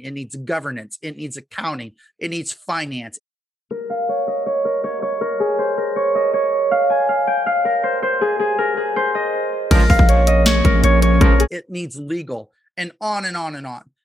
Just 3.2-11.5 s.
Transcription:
3.71 A#4
3.90 F5
4.09 C#5
4.27 D#5
4.46 C#5
4.65 A#4
4.84 C#5
5.02 C#5
5.21 A#4
5.40 G#4
5.59 C5
5.78 A#4
5.96 C#5
6.15 D#5
6.33 C#5
6.71 F5
6.90 G#5
7.09 F5
7.27 G5
7.46 F5
7.65 A#4
7.83 C5
8.02 C5
8.21 G#4
8.39 G#4
8.58 A#4
8.77 G#4
8.96 C5
9.15 D#5
9.71 A#1 C#2 A#2 F3 A#3 C#4 G#4 A#4, kick, closed hi-hat, crash
9.90 A#1 F5, kick, open hi-hat
9.99 A#1, kick
10.09 C#5, closed hi-hat
10.27 D#5, closed hi-hat
10.46 C#5, snare, closed hi-hat
10.65 A#1 A#4, kick, closed hi-hat
10.84 A#1 C#5, closed hi-hat
11.02 C#5, closed hi-hat
11.21 A#1 C#2 A#2 F3 A#4, kick, closed hi-hat
11.40 G#4, closed hi-hat

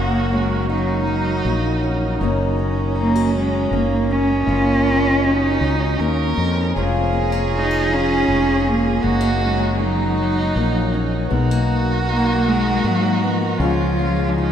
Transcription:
Already playing: F#1 F#2 F#3 A#3 C#4 D#4 F#4 C#5 F5 A#5
0.33 G#3 C#4
0.69 F#3 D#4
1.07 F#3
1.45 A#1 A#3
1.84 C#4
2.21 F#1 F#2 D#3 A#3 C#4 D#4 F#4 C#5 D#5
2.59 C#4
2.96 D#4
3.00 A#3
3.15 F#4
3.34 D#3 G#3
3.71 F#1 A#3
4.11 C#4
4.47 F#1 A#3 F4
4.88 C#4
5.24 D#4 F#4
5.61 C#2 D#3
5.99 D#2 A#3 A#4
6.38 F2 C#4
6.74 F1 F2 F3 G#3 C#4 F4 G#4 G#5
6.79 F4
7.13 A#3
7.32 C#4
7.50 D#4
7.55 D#4
7.71 F4
7.89 F3
7.94 C#4
8.28 F1 G#3
8.66 A#3 C#4
9.02 F#1 F#2 G#3 D#4 F#4 F#5
9.07 C#5
9.21 A#3
9.41 C#4
9.47 G#3
9.79 F#3 D#4
10.18 F#3
10.56 A#1 A#3
10.94 C#4
11.29 B1 B2 G#3 F#4 A#4 A#5
11.51 A#3
12.09 A#3 D#4
12.47 D#3 G#3
12.84 G#2 F#3 A#3
13.23 F3 B3
13.57 C#2 C#3 F3 F4 G#4 C#5 G#5
13.62 G#3 C#4 F4
13.99 C#4
14.29 D4
14.35 D#4 F4

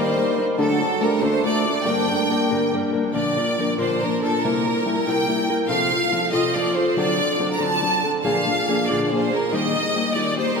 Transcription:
Already playing: D#3 G3 A#3 D#4 A#4 C5
0.00 G3
0.17 G3 A#3 D#4 A#4
0.38 A#3 D#4 A#4
0.58 D3 F#3 A3 D4 F#4 A4
0.80 D4 F#4 A4
1.01 G3 A3 D4 F#4 A4 A#4
1.22 D3 A3 D4 F#4 A4 C5
1.44 A3 D4 F#4 A4 D5
1.65 D4 F#4 A4
1.84 G2 D3 G3 A#3 D4 A#4 G5
2.08 G3 A#3 D4 A#4
2.30 G3 A#3 D4 A#4
2.50 G2 D3 G3 A#3 D4 A#4
2.74 G3 A#3 D4 A#4
2.93 G3 A#3 D4 A#4
3.13 A#2 D3 F3 A#3 D4 A#4 D5
3.38 F3 A#3 D4 A#4
3.58 F3 A#3 D4 A#4
3.78 A#2 D3 F3 A#3 D4 A#4 C5
4.02 F3 A#3 D4 A#4
4.22 F3 A#3 D4 A4 A#4
4.42 C3 G3 A#3 E4 A#4
4.66 A#3 E4 A#4
4.86 G3 A#3 E4 A#4
5.06 C3 G3 A#3 E4 A#4 G5
5.28 G3 A#3 E4 A#4
5.50 A#3 E4 A#4
5.67 C3 F3 C4 F4 A4 F5
5.92 C4 F4 A4
6.12 F3 C4 F4 A4
6.32 C3 F3 C4 F4 A4 D#5
6.55 F3 C4 F4 A4 D5
6.76 C4 F4 A4 C5
6.96 D3 F#3 C4 D4 A4 D5
7.19 C4 D4 A4
7.39 F#3 C4 D4 A4
7.54 A#5
7.59 D3 F#3 C4 D4 A4 A5
7.82 F#3 C4 D4 A4
8.04 C4 D4 A4
8.24 A#2 D3 F3 A#3 D4 G#4 F5
8.47 F3 A#3 D4 G#4
8.68 F3 A#3 D4 G#4
8.86 D4 G#4 D5
8.90 A#2 D3 F3 A#3
9.05 D5
9.11 F3 A#3 D4 G#4 C5
9.31 F3 A#3 D4 G#4 A#4
9.52 D#3 G3 A#3 D#4 G4 D#5
9.76 A#3 D#4 G4
9.96 G3 A#3 D#4 G4
10.14 D#3 G3 A#3 D#4 G4 D5
10.37 G3 A#3 D#4 G4 C5
10.57 A#4

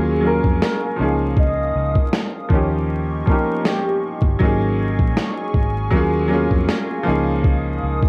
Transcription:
Already playing: D#2 F#3 A#3 C#4 F4 G#4 F5 G#5 C#6
0.20 F#3 A#3 C#4
0.25 F4 A#4
0.44 F2, kick
0.62 A#4, snare
0.96 C#2 F3 A#3 C#4 A#4 D#6
1.01 D#4 G#4
1.37 D#5, kick
1.75 C#2
1.95 kick
2.13 snare
2.49 D#2 F3 A#3 C#4 G4 C#5 D#5 C#6, kick
2.54 D#4 G4
3.26 F3 A#3 C#4 A#4, kick
3.30 D#4 G4
3.65 G4, snare
4.22 G1, kick
4.39 G#1 F#3 A#3 C#4 G#4 G#5 C#6, kick
4.44 D#4 G#4
4.99 A#1, kick
5.17 snare
5.54 G#1, kick
5.90 D#2 F#3 A#3 C#4 F5, kick
5.95 F4 G#4
6.28 F#3 A#3 C#4
6.33 F4 G#4
6.51 F2, kick
6.69 snare
7.03 F3 A#3 C#4 A#4 D#6
7.07 C#2 D#4 G#4
7.44 kick
7.83 C#2
8.03 kick

